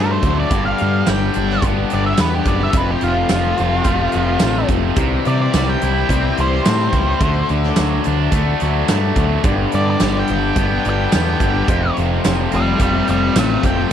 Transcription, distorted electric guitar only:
Already playing: F#3 A3 D4
0.25 F#3
0.53 G2
0.80 D3
1.09 G3
1.36 D4
1.64 B3
1.92 G3
2.19 B3
2.47 G3
2.76 F2
3.04 C3
3.32 F3
3.60 C4
3.86 A3
4.14 F3
4.44 A3
4.70 F3
4.98 C3
5.27 C3
5.54 G3
5.83 E4
6.12 C4
6.40 G3
6.67 C4
6.96 G3
7.23 D3
7.51 D3
7.79 F#3
8.07 D4
8.35 A3
8.63 F#3
8.92 A3
9.19 F#3
9.47 G2
9.73 D3
10.02 G3
10.30 D4
10.58 B3
10.86 G3
11.14 B3
11.42 G3
11.70 F2
11.98 C3
12.25 F3
12.52 C4
12.81 A3
13.09 F3
13.35 A3
13.64 F3

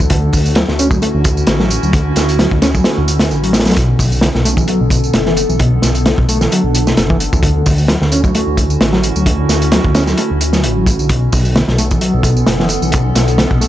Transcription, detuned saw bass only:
0.00 D2
0.33 D2
0.68 D2
1.02 D2
1.14 D2
1.48 A1
1.83 D2
2.16 D2
2.51 D2
2.97 D2
3.31 A1
3.66 B1
3.99 B1
4.35 B1
4.68 B1
4.80 B1
5.14 F#1
5.49 B1
5.83 B1
6.18 B1
6.64 B1
6.97 F#1
7.33 D2
7.66 D2
8.01 D2
8.34 D2
8.47 D2
8.80 A1
9.16 D2
9.49 D2
9.84 D2
10.30 D2
10.64 A1
10.99 B1
11.33 B1
11.68 B1
12.01 B1
12.13 B1
12.47 F#1
12.82 B1
13.15 B1
13.51 B1

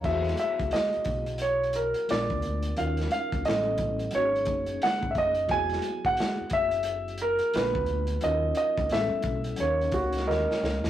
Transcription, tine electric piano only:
Already playing: F5
0.03 F#3 B3 E4 F#4
0.08 G#4
2.09 G#3 B3 D4 F4 A#4
2.77 F#3 C#4 D#4 F4 A#4
3.45 G3 B3 C#4 E4 A4
4.12 F#3 A#3 C#4
4.16 D#4 F#4
4.24 G#4
5.48 F#3 B3 F#4
5.53 E4 G#4
7.54 G#3 B3 D4 F4 A4
7.63 A#3
8.22 F#3 C#4 D#4 F4 A#4
8.91 G3 B3 C#4 E4 G#4
9.00 A4
9.58 F#3 C#4 D#4 F5
9.63 A#4

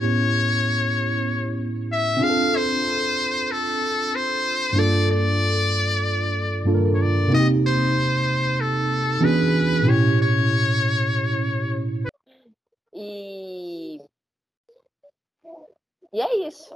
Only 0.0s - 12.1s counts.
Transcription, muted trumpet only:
0.00 C#5
1.92 E5
2.23 F5
2.56 C5
3.52 A4
4.16 C5
4.79 D5
5.11 D5
6.95 C#5
7.02 D5
7.34 D#5
7.66 C5
8.60 A4
9.24 B4
9.89 C#5
10.22 C#5
12.05 B4

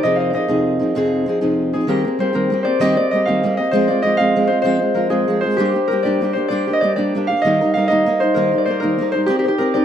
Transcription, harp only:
Already playing: G4 A#4 C5
0.03 D#5
0.16 F5
0.20 D#5
0.30 D5
0.35 D#5
1.74 G#4
1.89 A#4
2.20 C5
2.35 A#4
2.63 C5 D5
2.81 D#5
2.97 D5
3.11 D#5
3.25 F5
3.57 D#5
3.71 C5
3.88 D5
4.02 D#5
4.17 F5
4.47 C5
4.62 C5
4.95 A#4
5.10 G#4
5.41 C5
5.57 G4
5.88 A#4
6.03 D5
6.33 C5
6.48 D5
6.73 D#5
6.81 D5
6.96 D5
7.27 F5
7.42 D#5
7.74 F5
7.88 D#5
8.20 C5
8.34 A#4
8.58 D5
8.65 C5
8.80 A#4
9.12 C5
9.26 G4
9.39 G4
9.48 G4
9.58 A#4
9.74 D5

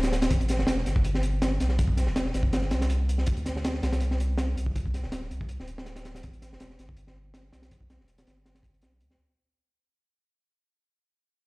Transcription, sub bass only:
Already playing: D1
0.31 A1
0.59 E1
0.86 G1
1.60 B1
2.07 E1
2.34 G1
2.71 C2
3.28 D2
3.83 C2
4.57 C2
5.04 D1
5.31 C2
5.59 D1
6.24 A1
6.51 E1
6.79 G1
7.53 B1
8.00 E1
8.27 G1
8.82 B1
9.01 D2

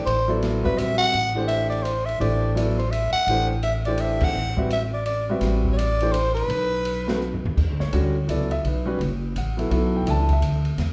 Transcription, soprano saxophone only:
0.06 C5
0.65 B4
0.78 E5
0.98 F#5
1.48 E5
1.70 D5
1.83 C5
2.05 E5
2.21 D5
2.79 C5
2.91 E5
3.13 F#5
3.63 E5
3.86 D5
4.00 E5
4.24 F#5
4.73 E5
4.94 D5
5.06 D5
5.73 C#5
5.77 D5
6.12 C5
6.35 B4

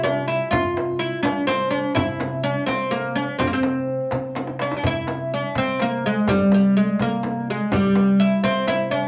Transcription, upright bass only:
Already playing: C3
0.52 C3
1.25 C3
1.96 C3
2.68 C3
3.40 C3
4.12 C3
4.84 C3
5.55 C3
6.28 C3
7.00 C3
7.72 C3
8.44 C3

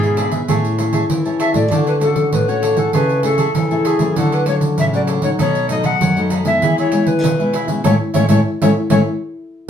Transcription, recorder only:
Already playing: G#4
1.40 E5
1.55 D5
1.87 B4
2.02 A4
2.33 B4
2.49 C#5
2.78 A4
2.95 B4
3.24 A4
3.86 G#4
4.17 A4
4.34 B4
4.48 C#5
4.79 E5
4.95 D5
5.24 C#5
5.41 C#5
5.70 D#5
5.86 F#5
6.46 E5
6.79 C#5
7.07 B4
7.85 C#5
8.15 C#5
8.30 C#5
8.62 C#5
8.90 C#5

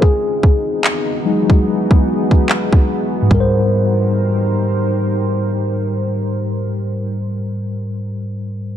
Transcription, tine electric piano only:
0.02 G#4
1.26 F#3 G#3 D#4
3.22 G#2
3.29 G3
3.34 A#4
3.40 C5

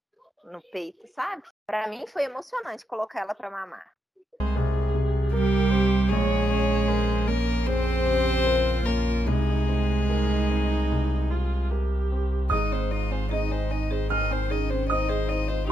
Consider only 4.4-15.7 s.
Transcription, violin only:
Already playing: G#4
5.33 G4
6.09 G#4
7.28 A#4
7.66 C5
8.85 A#4
9.27 G#4
12.50 D#5
12.72 C5
12.91 D#5
13.11 C5
13.32 D#5
13.52 C5
13.71 D#5
13.92 C5
14.12 D#5
14.32 C5
14.51 D#5
14.70 C5
14.90 D#5
15.09 C5
15.29 D#5
15.47 C5
15.68 G4

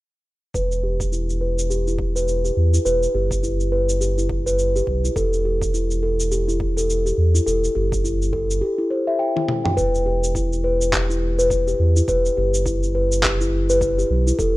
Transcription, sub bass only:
0.54 E1
2.57 E2
2.85 E1
3.14 F#1
4.87 B1
5.16 E1
7.18 E2
7.47 E1
7.76 F#1
9.77 E1
11.79 E2
12.08 E1
12.37 F#1
14.10 B1
14.39 E1

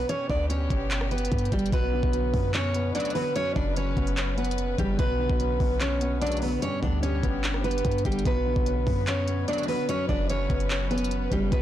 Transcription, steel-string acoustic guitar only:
0.09 C#4 C#5
0.30 D4 D5
0.50 C#4 C#5
1.11 B3 B4
1.52 G3 G4
1.73 B3 B4
2.54 C#4 C#5
2.95 D4 D5
3.15 B3 B4
3.36 C#4 C#5
3.56 D4 D5
3.77 C#4 C#5
4.38 B3 B4
4.79 G3 G4
4.99 B3 B4
5.81 C#4 C#5
6.21 D4 D5
6.42 B3 B4
6.62 C#4 C#5
6.83 D4 D5
7.03 C#4 C#5
7.64 B3 B4
8.06 G3 G4
8.26 B3 B4
9.08 C#4 C#5
9.48 D4 D5
9.68 B3 B4
9.89 C#4 C#5
10.09 D4 D5
10.30 C#4 C#5
10.91 B3 B4
11.32 G3 G4
11.52 B3 B4

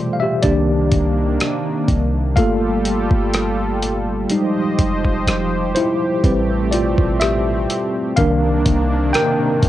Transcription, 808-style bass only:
0.44 C2
0.92 C2
1.88 C2
2.37 G1
3.11 G1
4.79 F1
5.27 F1
6.24 A1
6.98 A1
8.18 C2
8.66 C2
9.63 C2

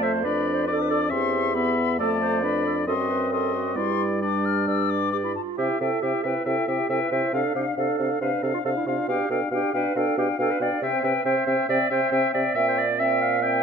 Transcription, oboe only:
0.02 E5
0.24 D5
0.68 D5
0.90 D5
1.10 E5
1.55 E5
1.99 D5
2.87 D#5
3.33 D#5
3.77 D5
4.22 D5
4.68 D5
5.59 E5
5.81 E5
6.02 E5
6.24 E5
6.45 E5
6.68 E5
6.90 E5
7.12 E5
7.34 F5
7.55 F5
7.77 F5
7.99 F5
8.21 F5
8.44 F5
8.66 F5
8.88 F5
9.09 F5
9.31 F5
9.52 F5
9.74 F5
9.96 F5
10.18 F5
10.39 F5
10.61 F5
10.83 E5
11.04 E5
11.25 E5
11.47 E5
11.68 E5
11.90 E5
12.12 E5
12.34 E5
12.55 E5
12.99 E5
13.42 E5

